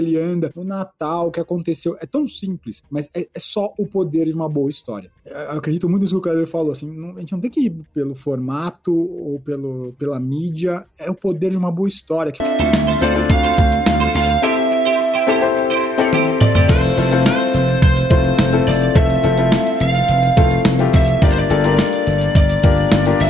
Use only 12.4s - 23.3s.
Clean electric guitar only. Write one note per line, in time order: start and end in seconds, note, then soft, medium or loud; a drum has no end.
12.45 muted clean electric guitar stroke soft
12.59 12.72 F4 medium
12.59 12.72 A4 medium
12.59 12.73 C5 medium
12.73 muted clean electric guitar stroke soft
12.87 13.00 F4 medium
12.87 13.01 A4 medium
12.87 13.01 C5 medium
13.01 13.19 F4 medium
13.01 13.15 A4 medium
13.01 13.14 C5 loud
13.15 muted clean electric guitar stroke soft
13.30 muted clean electric guitar stroke soft
13.43 13.57 F4 medium
13.43 13.57 A4 medium
13.43 13.58 C5 medium
13.58 muted clean electric guitar stroke soft
13.72 muted clean electric guitar stroke soft
13.86 muted clean electric guitar stroke soft
14.00 14.13 F4 medium
14.00 14.14 A4 medium
14.00 14.15 C5 medium
14.14 14.28 F4 medium
14.14 14.29 A4 medium
14.14 14.27 C5 medium
14.29 muted clean electric guitar stroke medium
14.43 14.60 E4 medium
14.43 14.57 G4 medium
14.43 14.56 C5 medium
14.57 muted clean electric guitar stroke soft
14.71 muted clean electric guitar stroke soft
14.85 14.98 E4 medium
14.85 14.99 G4 medium
14.85 14.99 C5 medium
15.00 muted clean electric guitar stroke soft
15.14 15.27 E4 medium
15.14 15.28 G4 medium
15.14 15.27 C5 medium
15.28 15.45 E4 medium
15.28 15.42 G4 medium
15.28 15.41 C5 medium
15.42 muted clean electric guitar stroke medium
15.57 muted clean electric guitar stroke soft
15.70 15.83 E4 medium
15.70 15.84 G4 medium
15.70 15.84 C5 medium
15.85 muted clean electric guitar stroke soft
15.99 muted clean electric guitar stroke medium
16.13 16.30 E4 medium
16.13 16.27 G4 medium
16.13 16.26 C5 medium
16.27 muted clean electric guitar stroke medium
16.41 muted clean electric guitar stroke soft
16.55 16.70 E4 medium
16.55 16.69 G4 medium
16.55 16.69 C5 medium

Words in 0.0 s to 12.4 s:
ele anda, no Natal, o que aconteceu. É tão simples, mas é, é só o poder de uma boa história. Eu acredito muito nisso que o Cleber falou, assim, não, a gente não tem que ir pelo formato ou pelo, pela mídia, é o poder de uma boa história, que